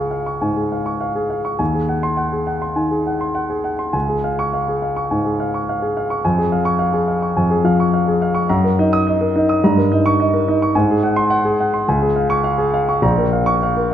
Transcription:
0.00 0.39 C#2 soft
0.00 0.56 G#4 soft
0.00 0.11 F5 soft
0.00 0.42 G#5 soft
0.00 0.26 C#6 medium
0.11 0.35 F5 soft
0.26 0.51 C#6 soft
0.41 0.90 G#2 soft
0.41 0.66 G#5 soft
0.56 0.81 G#4 soft
0.72 0.96 F5 soft
0.86 1.10 C#6 soft
1.01 1.24 F5 soft
1.15 1.39 G#4 soft
1.30 1.54 F5 soft
1.45 1.60 C#6 soft
1.59 2.74 D#2 soft
1.59 1.83 G#5 soft
1.74 1.98 G#4 soft
1.89 2.13 F#5 soft
2.03 2.27 C6 medium
2.17 2.42 F#5 soft
2.32 2.57 G#4 soft
2.47 2.72 F#5 soft
2.62 2.86 C6 soft
2.76 3.24 D#3 soft
2.76 3.01 G#5 soft
2.91 3.15 G#4 soft
3.07 3.30 F#5 soft
3.21 3.45 C6 soft
3.35 3.59 F#5 soft
3.50 3.73 G#4 soft
3.64 3.88 F#5 soft
3.79 3.94 C6 soft
3.93 5.06 C#2 soft
3.93 4.17 G#5 soft
4.09 4.32 G#4 soft
4.24 4.47 F5 soft
4.39 4.61 C#6 medium
4.54 4.76 F5 soft
4.68 4.91 G#4 soft
4.82 5.05 F5 soft
4.96 5.20 C#6 soft
5.11 5.57 G#2 soft
5.11 5.34 G#5 soft
5.25 5.49 G#4 soft
5.40 5.63 F5 soft
5.54 5.77 C#6 soft
5.69 5.91 F5 soft
5.82 6.04 G#4 soft
5.97 6.18 F5 soft
6.10 6.24 C#6 soft
6.25 7.33 F2 soft
6.25 6.46 G#5 soft
6.38 6.60 G#4 soft
6.52 6.74 F5 soft
6.65 6.87 C#6 medium
6.79 7.01 F5 medium
6.93 7.16 G#4 soft
7.08 7.30 F5 soft
7.22 7.45 C#6 soft
7.37 8.45 F2 soft
7.37 7.59 G#5 soft
7.50 7.73 G#4 soft
7.64 8.09 F3 soft
7.64 7.87 F5 medium
7.80 8.01 C#6 soft
7.94 8.15 F5 soft
8.08 8.29 G#4 soft
8.22 8.43 F5 soft
8.35 8.48 C#6 soft
8.49 9.59 F#2 medium
8.49 8.71 A#5 medium
8.64 8.86 A#4 soft
8.79 9.24 D#4 soft
8.79 9.00 D#5 medium
8.93 9.15 D#6 medium
9.07 9.29 D#5 medium
9.21 9.43 A#4 soft
9.36 9.63 D#4 soft
9.36 9.57 D#5 soft
9.49 9.62 D#6 soft
9.64 10.72 G2 medium
9.64 9.85 A#5 medium
9.77 9.99 A#4 soft
9.92 10.36 D#4 soft
9.92 10.13 D#5 medium
10.06 10.27 C#6 medium
10.20 10.41 D#5 soft
10.34 10.55 A#4 soft
10.48 10.75 D#4 soft
10.48 10.70 D#5 soft
10.62 10.75 C#6 medium
10.75 11.84 G#2 medium
10.75 10.97 G#5 medium
10.91 11.12 G#4 soft
11.03 11.25 F#5 soft
11.16 11.39 C6 medium
11.30 11.53 F#5 medium
11.45 11.67 G#4 medium
11.60 11.82 F#5 soft
11.74 11.87 C6 soft
11.88 13.00 C#2 medium
11.88 12.10 G#5 soft
12.02 12.24 G#4 soft
12.16 12.38 F5 medium
12.30 12.53 C#6 medium
12.44 12.67 F5 medium
12.58 12.82 G#4 medium
12.74 12.97 F5 medium
12.89 13.03 C#6 medium
13.02 13.94 A#1 medium
13.02 13.27 A#5 medium
13.18 13.42 A#4 soft
13.33 13.56 F5 soft
13.46 13.71 C#6 medium
13.63 13.86 F5 medium
13.77 13.94 A#4 soft

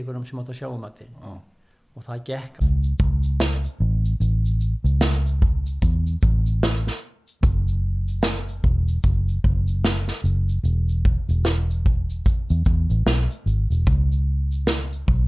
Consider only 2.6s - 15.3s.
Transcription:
2.60 2.92 C#2 medium
2.83 shaker medium
2.99 3.66 C#2 medium
2.99 kick loud
2.99 shaker soft
3.23 shaker medium
3.40 snare loud
3.40 shaker medium
3.64 shaker soft
3.80 4.13 A1 loud
4.05 shaker soft
4.20 4.73 A1 loud
4.20 shaker medium
4.46 shaker soft
4.61 shaker soft
4.84 5.77 C#2 medium
4.84 shaker soft
5.01 snare loud
5.01 shaker medium
5.27 shaker soft
5.42 kick medium
5.66 shaker medium
5.82 6.15 E2 medium
5.82 kick medium
5.82 shaker medium
6.07 shaker soft
6.22 6.89 A1 medium
6.22 kick medium
6.22 shaker soft
6.46 shaker medium
6.63 snare loud
6.63 shaker medium
6.87 snare soft
6.87 shaker soft
7.28 shaker soft
7.43 8.59 F#1 loud
7.43 kick loud
7.43 shaker medium
7.68 shaker soft
8.08 shaker medium
8.23 snare loud
8.23 shaker medium
8.48 shaker medium
8.64 8.97 E1 medium
8.64 kick medium
8.88 shaker medium
9.04 9.37 F#1 medium
9.04 kick medium
9.04 shaker medium
9.28 shaker soft
9.44 10.10 F#1 medium
9.44 kick medium
9.68 shaker medium
9.85 snare loud
9.85 shaker medium
10.08 snare soft
10.08 shaker soft
10.24 10.57 F#1 medium
10.24 shaker medium
10.49 shaker soft
10.63 11.17 E1 loud
10.63 shaker medium
10.89 shaker soft
11.05 kick loud
11.29 12.22 E1 medium
11.29 shaker medium
11.45 snare loud
11.45 shaker medium
11.71 shaker soft
11.86 kick medium
12.10 shaker medium
12.26 kick medium
12.26 shaker medium
12.50 12.63 E2 medium
12.50 shaker soft
12.65 12.86 E2 medium
12.65 kick loud
12.65 shaker soft
12.90 13.03 A1 medium
12.90 shaker medium
13.06 13.26 B1 medium
13.06 snare loud
13.06 shaker medium
13.31 shaker medium
13.46 13.66 G#1 medium
13.46 shaker medium
13.70 13.84 E1 medium
13.70 shaker soft
13.87 15.04 C#2 loud
13.87 kick loud
13.87 shaker medium
14.12 shaker soft
14.52 shaker medium
14.67 snare loud
14.67 shaker medium
14.93 shaker medium
15.08 15.28 B1 medium
15.08 kick medium

